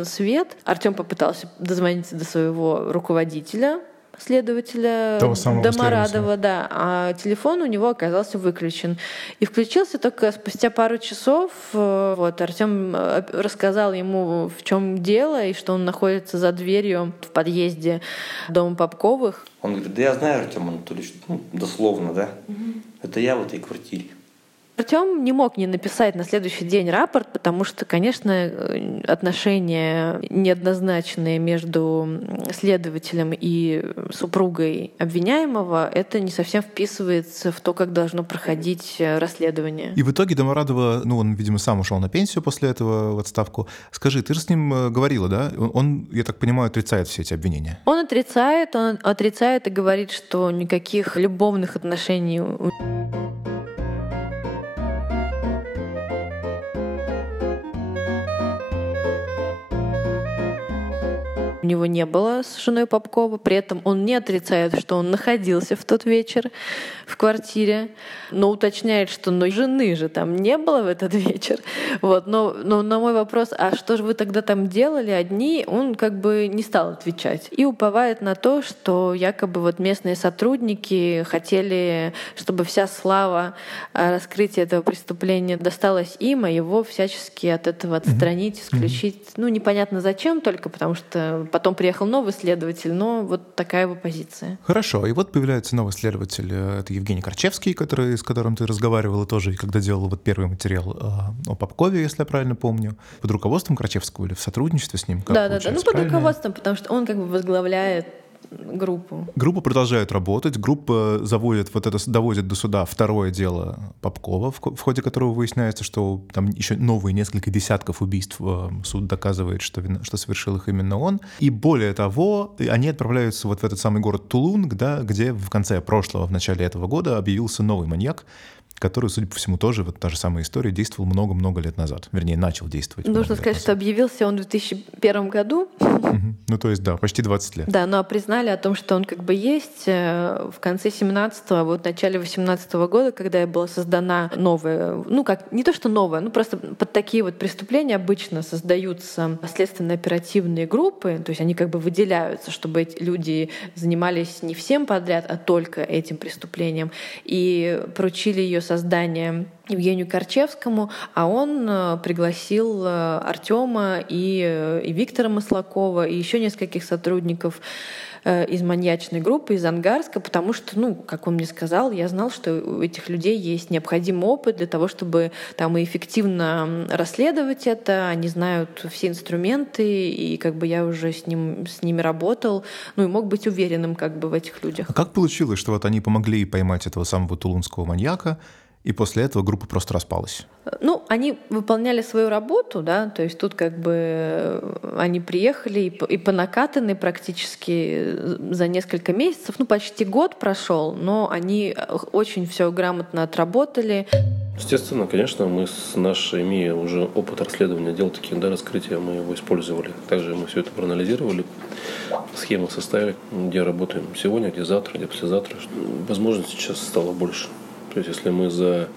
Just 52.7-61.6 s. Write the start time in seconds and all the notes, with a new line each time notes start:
52.79 A#1 F3 G#3 C#4 F4 A#4
53.12 F3 G#3 C#4 F4 A#4
53.45 F3 G#3 C#4 F4 G#4 A#4
53.66 A#4
53.77 A#1 C#3 F#3 C#4 D#4 A#4 C5
53.99 D#5
54.10 C#3 F#3 C#4 D#4 A#4 F5
54.31 C#5
54.43 C#3 F#3 C#4 D#4 A#4 C5
54.63 D5
54.76 C2 C3 F#3 A#3 D#4 A#4 D#5
54.88 C#5
54.99 D#5
55.10 C3 F#3 A#3 D#4 A#4 F5
55.32 C5
55.42 C3 F#3 A#3 D#4 A#4
55.65 B4
55.75 F2 F3 C4 D#4 A4 C5
55.95 D#5
56.09 F3 C4 D#4 A4 F5
56.30 D5
56.42 F3 C4 D#4 A4 D#5
56.62 C#5
56.74 C#2 C#3 G#3 C4 F4 G#4 C5
56.97 C#5
57.07 C#3 G#3 C4 F4 G#4
57.11 A#4
57.31 A4
57.40 C#3 G#3 C4 F4 G#4
57.44 G#4
57.63 D#4
57.73 F#2 F#3 A#3 D#4 F#4
57.95 C#5
58.06 F#3 A#3 D#4 F#4
58.27 D#5
58.39 F#3 A#3 D#4 F#4
58.60 C5
58.71 F2 F3 C4 D#4 A4
58.94 C#5
59.04 F3 C4 D#4 A4
59.27 C5
59.37 F3 C4 D#4 A4
59.71 A#1 F3 G#3 C#4 F4 A#4
59.93 C#5
60.04 F3 G#3 C#4 F4 A#4
60.25 D#5
60.37 F3 G#3 C#4 F4 A#4
60.58 C5
60.69 C#2 C#3 G#3 C4 F4 G#4
60.91 C#5
61.01 C#3 G#3 C4 F4 G#4
61.24 C5
61.36 C#3 G#3 C4 F4 G#4